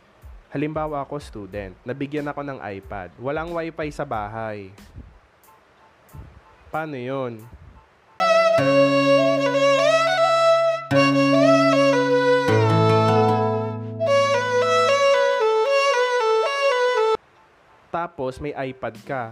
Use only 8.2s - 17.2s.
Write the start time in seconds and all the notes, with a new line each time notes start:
Already playing: E3 F#3
8.20 E5
8.24 E5
8.53 E5
8.58 C#3 C#5
9.18 E5
9.37 C#5
9.46 B4
9.53 C#5
9.78 E5
10.09 F#5
10.17 E5
10.24 F#5
10.29 E5
10.91 C#3 C#5
10.96 C#5
11.14 C#5
11.33 E5
11.71 C#5 E5
11.76 C#5
11.91 B4 C#5
11.95 B4
12.13 B4
12.48 A2 A4
12.52 A4
12.70 E3
12.89 A3
13.08 B3
13.28 E4
14.00 E5
14.08 C#5
14.34 B4 C#5
14.38 B4
14.62 E5
14.87 C#5
15.14 B4
15.40 A4
15.65 C#5
15.91 B4
16.18 A4 B4
16.22 A4
16.43 C#5 E5
16.70 B4
16.89 B4
16.94 A4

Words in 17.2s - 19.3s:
Tapos may iPad ka.